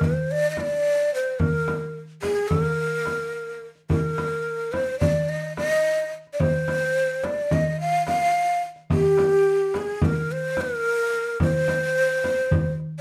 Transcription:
0.01 0.33 C5 medium
0.01 darbuka dum medium
0.01 frame drum medium
0.30 0.49 D5 medium
0.30 darbuka ka soft
0.50 0.62 D#5 medium
0.57 1.14 D5 loud
0.57 darbuka tek medium
0.57 frame drum medium
0.72 darbuka ka soft
1.13 1.41 C5 medium
1.13 darbuka ka soft
1.26 darbuka ka soft
1.39 1.95 A#4 medium
1.39 frame drum medium
1.39 darbuka dum medium
1.68 darbuka tek medium
1.68 frame drum medium
2.22 2.50 G#4 medium
2.22 darbuka tek medium
2.22 frame drum medium
2.48 2.61 A4 medium
2.48 frame drum medium
2.48 darbuka dum medium
2.61 3.61 A#4 medium
3.06 darbuka tek medium
3.06 frame drum medium
3.62 darbuka ka soft
3.75 darbuka ka soft
3.90 4.74 A#4 medium
3.90 darbuka dum medium
3.90 frame drum medium
4.18 darbuka tek medium
4.18 frame drum medium
4.72 4.99 C5 medium
4.72 darbuka tek medium
4.72 frame drum medium
5.00 5.30 D5 medium
5.00 frame drum medium
5.00 darbuka dum medium
5.29 5.57 D#5 medium
5.29 darbuka ka soft
5.57 6.09 D#5 medium
5.57 darbuka tek medium
5.57 frame drum medium
5.72 darbuka ka soft
6.13 darbuka ka soft
6.27 darbuka ka soft
6.33 6.42 D5 medium
6.40 7.25 C5 medium
6.40 darbuka dum medium
6.40 frame drum medium
6.68 darbuka tek medium
6.68 frame drum medium
7.23 7.54 D5 medium
7.23 darbuka tek medium
7.23 frame drum medium
7.51 7.80 D#5 medium
7.51 darbuka dum medium
7.51 frame drum medium
7.79 8.06 F5 medium
7.79 darbuka ka soft
8.07 8.58 F5 medium
8.07 darbuka tek medium
8.07 frame drum medium
8.21 darbuka ka soft
8.63 darbuka ka soft
8.76 darbuka ka soft
8.90 9.78 G4 medium
8.90 darbuka dum medium
8.90 frame drum medium
9.17 darbuka tek medium
9.17 frame drum medium
9.74 10.07 G#4 medium
9.74 darbuka tek medium
9.74 frame drum medium
10.02 10.33 A#4 medium
10.02 frame drum medium
10.02 darbuka dum medium
10.32 10.63 C5 medium
10.57 darbuka tek medium
10.57 frame drum medium
10.61 11.41 A#4 loud
10.71 darbuka ka soft
11.13 darbuka ka soft
11.27 darbuka ka soft
11.40 12.69 C5 loud
11.40 frame drum medium
11.40 darbuka dum medium
11.68 darbuka tek medium
11.68 frame drum medium
12.24 darbuka tek medium
12.24 frame drum medium
12.51 darbuka dum medium
12.51 frame drum medium
12.79 darbuka ka soft

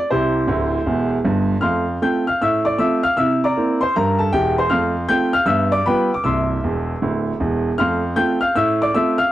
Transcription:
0.10 0.43 C2 medium
0.10 0.44 C3 medium
0.10 1.22 E4 medium
0.10 1.22 G4 soft
0.10 1.08 C5 medium
0.47 0.77 D1 medium
0.47 0.77 D2 medium
0.86 1.15 E1 medium
0.86 1.16 E2 medium
1.25 1.54 G1 medium
1.25 1.54 G2 medium
1.61 1.95 F2 soft
1.61 1.85 A3 soft
1.61 1.99 F5 soft
1.61 1.99 C6 medium
1.61 1.95 F6 medium
2.02 2.23 A3 soft
2.02 2.23 C4 soft
2.02 2.24 F4 soft
2.02 2.26 G5 soft
2.02 2.23 G6 medium
2.27 2.41 F5 soft
2.27 2.39 F6 medium
2.42 2.74 A2 medium
2.42 2.65 E5 medium
2.42 2.62 E6 medium
2.65 2.79 D5 medium
2.65 2.77 D6 medium
2.79 3.00 A3 soft
2.79 3.00 C4 soft
2.79 3.01 F4 soft
2.79 3.02 E5 medium
2.79 3.00 E6 medium
3.03 3.16 F5 medium
3.03 3.15 F6 medium
3.17 3.50 C3 medium
3.17 3.40 E4 soft
3.17 3.41 E5 medium
3.17 3.38 E6 medium
3.44 3.80 D5 soft
3.44 3.79 A#5 medium
3.44 3.76 D6 medium
3.56 3.77 A#3 soft
3.56 3.78 C4 soft
3.56 3.79 E4 soft
3.81 3.95 C5 soft
3.81 3.93 C6 medium
3.96 4.29 G2 medium
3.96 4.19 A#4 medium
3.96 4.16 A#5 medium
4.19 4.33 A4 soft
4.19 4.31 A5 medium
4.33 4.64 E1 medium
4.33 4.64 E2 medium
4.33 4.57 G4 medium
4.33 4.54 G5 medium
4.58 4.71 C5 medium
4.58 4.69 C6 medium
4.70 5.04 F2 medium
4.70 4.93 A3 soft
4.70 5.07 F5 medium
4.70 5.07 C6 medium
4.70 5.03 F6 medium
5.09 5.31 A3 soft
5.09 5.31 C4 soft
5.09 5.31 F4 soft
5.09 5.33 G5 medium
5.09 5.30 G6 medium
5.33 5.48 F5 medium
5.33 5.46 F6 medium
5.46 5.80 G2 medium
5.46 5.70 B3 soft
5.46 5.71 E5 medium
5.46 5.68 E6 medium
5.72 5.85 D5 medium
5.72 5.84 D6 medium
5.86 6.08 G3 soft
5.86 6.08 B3 soft
5.86 6.09 F4 soft
5.86 6.11 B4 soft
5.86 6.11 G5 medium
5.86 6.08 B5 medium
6.14 6.25 D6 medium
6.24 6.55 C1 soft
6.24 6.56 C2 soft
6.24 7.37 E5 soft
6.24 7.37 C6 soft
6.24 7.23 E6 medium
6.64 6.93 E1 soft
6.64 6.93 E2 soft
7.02 7.31 D1 soft
7.02 7.31 D2 medium
7.40 7.69 E1 medium
7.40 7.69 E2 medium
7.78 8.12 F2 medium
7.78 8.01 A3 soft
7.78 8.15 F5 medium
7.78 8.15 C6 soft
7.78 8.11 F6 medium
8.16 8.38 A3 soft
8.16 8.38 C4 soft
8.16 8.38 F4 soft
8.16 8.40 G5 soft
8.16 8.38 G6 medium
8.41 8.55 F5 medium
8.41 8.53 F6 medium
8.56 8.89 A2 medium
8.56 8.79 E5 medium
8.56 8.77 E6 medium
8.82 8.95 D5 medium
8.82 8.93 D6 medium
8.94 9.16 A3 soft
8.94 9.16 C4 soft
8.94 9.17 F4 soft
8.94 9.18 E5 medium
8.94 9.15 E6 medium
9.18 9.31 F5 medium
9.18 9.30 F6 medium

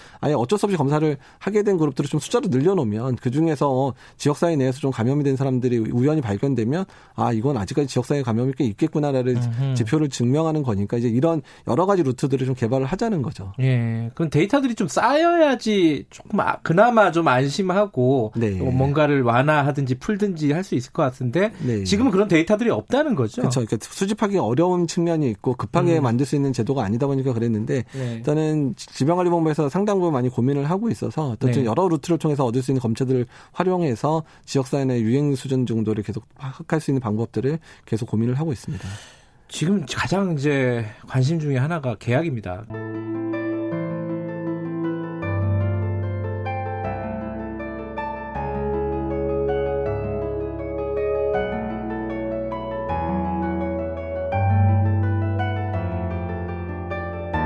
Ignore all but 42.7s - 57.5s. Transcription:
42.70 45.25 A2 medium
42.70 43.89 A3 medium
42.70 42.93 E4 medium
42.70 43.51 A4 medium
42.70 45.25 E5 medium
42.94 43.32 E4 medium
43.14 44.64 C4 medium
43.33 44.08 E4 medium
43.33 43.98 D5 medium
43.52 44.27 A4 soft
43.71 45.25 E3 medium
43.71 46.02 C5 medium
43.90 45.40 A3 medium
44.09 44.45 E4 medium
44.28 45.02 A4 medium
44.46 44.82 E4 medium
44.65 48.37 C4 medium
44.83 45.25 E4 medium
44.83 45.25 B4 medium
45.03 45.81 A4 medium
45.22 46.88 G2 medium
45.22 47.58 D5 medium
45.42 47.02 A3 medium
45.60 46.87 F4 medium
45.82 46.23 A4 medium
46.03 46.44 C5 medium
46.24 46.64 A4 medium
46.45 48.37 C5 medium
46.45 48.38 G5 medium
46.66 47.38 A4 medium
46.84 48.37 C2 medium
46.84 49.84 E5 medium
47.03 48.37 A3 medium
47.21 48.72 E4 medium
47.39 47.77 A4 medium
47.59 47.96 D5 medium
47.79 48.15 A4 medium
47.97 48.38 D5 medium
47.97 48.38 A5 medium
48.16 48.38 A4 soft
48.35 51.36 C#2 medium
48.35 51.36 G#5 medium
48.54 50.02 G#3 medium
48.73 50.20 E4 medium
48.92 49.28 G#4 medium
49.10 49.47 C#5 medium
49.29 49.65 G#4 medium
49.48 50.58 C#5 medium
49.48 50.11 F#5 medium
49.66 50.39 G#4 soft
49.86 51.36 G#2 soft
49.86 52.30 E5 medium
50.03 51.36 G#3 soft
50.21 51.69 E4 medium
50.40 50.77 G#4 medium
50.59 50.96 C#5 medium
50.78 51.14 G#4 medium
50.96 52.08 C#5 medium
50.96 51.36 D#5 medium
51.15 51.36 G#4 medium
51.33 52.92 B1 medium
51.33 54.35 F#5 medium
51.52 52.92 A3 medium
51.70 53.23 E4 medium
51.90 52.70 A4 medium
52.10 52.50 C#5 medium
52.31 53.77 E5 medium
52.51 53.59 C#5 medium
52.51 55.76 B5 medium
52.71 52.92 A4 medium
52.88 54.34 E2 medium
52.88 54.34 G#5 medium
53.08 54.35 F#3 medium
53.25 54.67 E4 medium
53.42 54.14 F#4 medium
53.61 53.96 C#5 medium
53.79 55.20 E5 medium
53.97 54.35 C#5 medium
54.15 54.35 F#4 medium
54.32 55.76 G2 medium
54.32 57.46 G5 medium
54.50 55.90 A3 medium
54.68 55.76 E4 medium
54.85 55.55 A4 medium
55.03 55.38 B4 medium
55.22 55.72 E5 medium
55.39 55.76 B4 medium
55.39 55.99 F#5 medium
55.56 56.28 A4 medium
55.73 57.37 F2 medium
55.73 57.46 E5 medium
55.92 57.37 A3 medium
56.10 56.47 G4 medium
56.29 57.12 A4 medium
56.48 56.89 G4 medium
56.69 57.36 D4 medium
56.90 57.46 G4 medium
56.90 57.37 D5 medium
57.13 57.37 A4 medium
57.33 57.46 D#2 medium
57.33 57.46 A5 loud

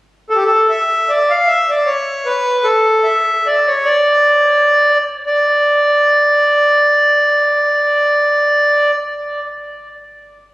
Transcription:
0.30 0.38 A4 medium
0.36 0.44 G4 medium
0.45 0.71 A4 medium
0.69 1.11 E5 medium
1.09 1.32 D5 medium
1.30 1.50 F5 medium
1.47 1.70 E5 medium
1.70 1.89 D5 medium
1.86 2.28 C#5 medium
2.26 2.68 B4 medium
2.64 3.07 A4 medium
3.04 3.47 E5 medium
3.46 3.70 D5 medium
3.68 3.89 C#5 medium
3.86 4.98 D5 loud
5.27 8.91 D5 medium

